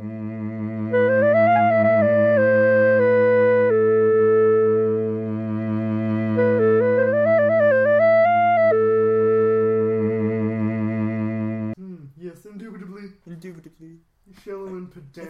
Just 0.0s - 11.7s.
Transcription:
0.07 4.18 A2 medium
0.92 1.10 B4 medium
1.09 1.24 C5 medium
1.22 1.35 D5 medium
1.34 1.48 E5 medium
1.47 1.55 F5 medium
1.55 1.72 F5 medium
1.55 1.59 G#5 medium
1.71 1.83 E5 medium
1.84 2.03 E5 medium
2.02 2.39 D5 medium
2.37 3.01 C5 medium
3.00 3.72 B4 medium
3.70 5.39 A4 medium
4.19 8.32 A2 medium
6.37 6.61 B4 medium
6.59 6.82 A4 medium
6.81 6.99 B4 medium
6.98 7.06 B4 medium
6.98 7.01 C5 medium
7.05 7.15 C5 medium
7.13 7.27 D5 medium
7.26 7.40 E5 medium
7.39 7.51 D5 medium
7.49 7.62 E5 medium
7.60 7.73 D5 medium
7.71 7.87 C5 medium
7.85 8.01 D5 medium
8.00 8.27 E5 medium
8.25 8.59 F5 medium
8.33 11.74 A2 medium
8.57 8.73 E5 medium
8.72 10.71 A4 medium

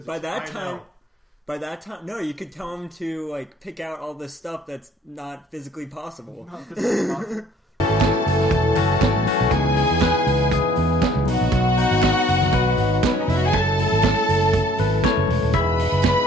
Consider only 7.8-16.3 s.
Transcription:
7.80 8.75 E3 medium
7.80 9.33 F#3 medium
7.80 8.76 A3 medium
7.80 8.77 C#4 medium
7.80 9.33 C#4 medium
7.80 9.33 E4 medium
7.80 8.77 F#4 medium
7.80 9.33 A4 medium
7.80 9.47 A4 medium
7.80 9.47 A5 medium
7.89 8.10 G#1 medium
8.00 kick loud
8.00 snare loud
8.00 clap loud
8.00 closed hi-hat medium
8.00 high conga medium
8.26 8.47 F#1 loud
8.26 open hi-hat medium
8.40 snare soft
8.50 8.72 E1 medium
8.50 kick loud
8.50 closed hi-hat medium
8.50 low conga medium
8.75 8.98 F#1 loud
8.75 9.09 E3 medium
8.75 9.10 A3 medium
8.75 9.10 C#4 medium
8.75 9.10 F#4 loud
8.75 clap medium
8.75 open hi-hat medium
8.75 muted conga soft
8.75 low conga medium
9.01 9.12 G#1 medium
9.01 kick loud
9.01 snare loud
9.01 clap loud
9.01 closed hi-hat medium
9.01 high conga medium
9.16 9.25 A1 medium
9.26 9.43 E3 medium
9.26 9.44 A3 medium
9.26 9.44 C#4 medium
9.26 9.44 F#4 medium
9.26 open hi-hat medium
9.26 high conga medium
9.41 9.50 B1 loud
9.50 9.83 C#2 loud
9.50 11.25 C#3 medium
9.50 9.85 E3 medium
9.50 11.25 E3 medium
9.50 11.25 G#3 medium
9.50 13.49 B3 medium
9.50 9.85 B3 medium
9.50 9.86 D#4 medium
9.50 10.98 G#4 medium
9.50 10.98 G#5 loud
9.50 kick medium
9.50 closed hi-hat medium
9.50 muted conga soft
9.76 10.00 G#4 medium
9.76 open hi-hat medium
9.76 muted conga soft
9.90 10.11 E2 medium
9.99 10.54 B4 loud
9.99 kick loud
9.99 snare loud
9.99 clap loud
9.99 closed hi-hat medium
9.99 high conga medium
10.27 10.59 C#2 medium
10.27 open hi-hat medium
10.51 10.64 G#4 medium
10.51 kick medium
10.51 closed hi-hat medium
10.76 10.98 E2 medium
10.76 open hi-hat soft
10.76 muted conga soft
11.01 kick loud
11.01 snare loud
11.01 clap loud
11.01 closed hi-hat medium
11.01 high conga medium
11.15 11.28 C#2 medium
11.25 11.38 B1 medium
11.25 11.61 F#3 medium
11.25 15.50 F#3 medium
11.25 11.61 B3 soft
11.25 11.61 D#4 medium
11.25 13.51 D#4 medium
11.25 12.95 F#4 loud
11.25 12.95 F#5 loud
11.25 open hi-hat medium
11.25 high conga medium
11.41 11.51 A#1 medium
11.52 11.84 B1 loud
11.52 kick loud
11.52 closed hi-hat medium
11.52 muted conga soft
11.77 12.03 D#4 medium
11.77 open hi-hat medium
11.77 muted conga soft
11.91 12.12 G#1 loud
12.01 12.55 F#4 medium
12.01 kick loud
12.01 snare loud
12.01 clap loud
12.01 closed hi-hat medium
12.01 high conga medium
12.28 12.49 F#1 loud
12.28 open hi-hat medium
12.41 snare soft
12.41 low conga medium
12.51 12.74 B1 medium
12.51 12.77 B4 loud
12.51 kick loud
12.51 closed hi-hat medium
12.51 low conga medium
12.77 12.99 G#1 medium
12.77 open hi-hat medium
12.77 muted conga medium
12.77 low conga medium
13.03 13.11 B3 medium
13.03 13.12 B4 medium
13.03 kick loud
13.03 snare loud
13.03 clap loud
13.03 closed hi-hat medium
13.03 high conga medium
13.12 13.20 C#4 medium
13.12 13.20 C#5 medium
13.21 13.29 D#4 medium
13.21 13.28 D#5 medium
13.28 13.53 F1 medium
13.28 13.37 E4 medium
13.28 13.37 E5 medium
13.28 open hi-hat medium
13.28 high conga medium
13.37 13.45 F#4 medium
13.37 13.45 F#5 medium
13.46 13.54 G#4 loud
13.46 13.54 G#5 loud
13.53 13.85 F#1 medium
13.53 15.51 C#4 medium
13.53 15.52 E4 medium
13.53 15.52 A4 medium
13.53 15.26 A4 medium
13.53 15.26 A5 loud
13.53 kick loud
13.53 closed hi-hat medium
13.53 muted conga medium
13.78 14.49 F#3 medium
13.78 14.50 A3 soft
13.78 14.50 E4 medium
13.78 open hi-hat medium
13.78 muted conga soft
13.92 14.13 G#1 medium
14.02 kick loud
14.02 snare loud
14.02 clap loud
14.02 closed hi-hat medium
14.02 high conga medium
14.29 14.60 F#1 loud
14.29 open hi-hat medium
14.53 kick medium
14.53 closed hi-hat medium
14.77 15.00 G#1 medium
14.77 15.05 B4 medium
14.77 open hi-hat medium
14.77 muted conga medium
15.03 15.26 G#3 soft
15.03 15.26 A3 soft
15.03 15.26 E4 medium
15.03 15.51 C#5 loud
15.03 kick loud
15.03 snare loud
15.03 clap loud
15.03 closed hi-hat medium
15.03 high conga medium
15.17 15.27 F#1 medium
15.27 15.40 E1 medium
15.27 open hi-hat medium
15.27 high conga medium
15.43 15.54 D#1 medium
15.53 15.86 E1 loud
15.53 16.26 E3 medium
15.53 16.26 B3 medium
15.53 16.26 D#4 medium
15.53 16.26 G#4 medium
15.53 16.26 B4 loud
15.53 15.77 E5 loud
15.53 16.26 B5 loud
15.53 kick loud
15.53 closed hi-hat medium
15.53 muted conga soft
15.78 open hi-hat medium
15.78 muted conga soft
15.92 16.13 F#1 medium
16.02 kick loud
16.02 snare loud
16.02 clap loud
16.02 closed hi-hat medium
16.02 high conga medium

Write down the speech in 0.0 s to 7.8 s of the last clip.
By that I time, know. by that time, no, you could tell them to like pick out all this stuff that's not physically possible. Not physically possible.